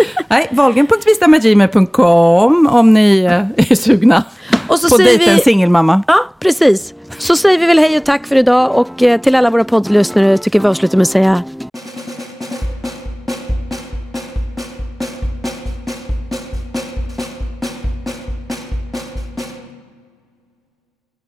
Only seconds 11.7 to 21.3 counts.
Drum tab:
SD |ooooo-oo|--o---o-|--o---o-|--o---o-|
BD |--------|o---o---|o---o---|o---o---|

SD |--o-o-o-|--o-o-o-|-oo---o-|--o---o-|
BD |o---o---|o---o---|o---o---|o---o---|

SD |--o-o-o-|--------|--------|
BD |o---o---|--------|--------|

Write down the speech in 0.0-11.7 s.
Nej, wahlgren.vistamagmail.com om ni eh, är sugna Och så på dejta vi- singelmamma. Ja, precis. Så säger vi väl hej och tack för idag och eh, till alla våra poddlyssnare tycker vi avslutar med att säga